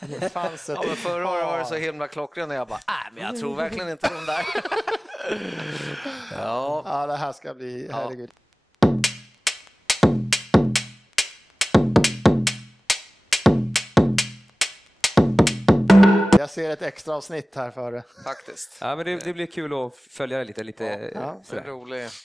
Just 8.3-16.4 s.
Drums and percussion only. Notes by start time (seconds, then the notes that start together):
8.83 kick
9.04 closed hi-hat
9.47 closed hi-hat
9.90 closed hi-hat
10.03 kick
10.33 closed hi-hat
10.54 kick
10.76 closed hi-hat
11.18 closed hi-hat
11.61 closed hi-hat
11.74 kick
11.96 kick
12.04 closed hi-hat
12.26 kick
12.47 closed hi-hat
12.90 closed hi-hat
13.33 closed hi-hat
13.46 kick
13.76 closed hi-hat
13.97 kick
14.18 closed hi-hat
14.61 closed hi-hat
15.04 closed hi-hat
15.17 kick
15.39 kick
15.47 closed hi-hat
15.68 kick
15.90 cross-stick, closed hi-hat
16.03 cross-stick
16.33 closed hi-hat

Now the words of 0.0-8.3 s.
ja, men förra året var det så himla klockrent och jag bara, nej men jag tror verkligen inte de där. ja. ja, det här ska bli, herregud.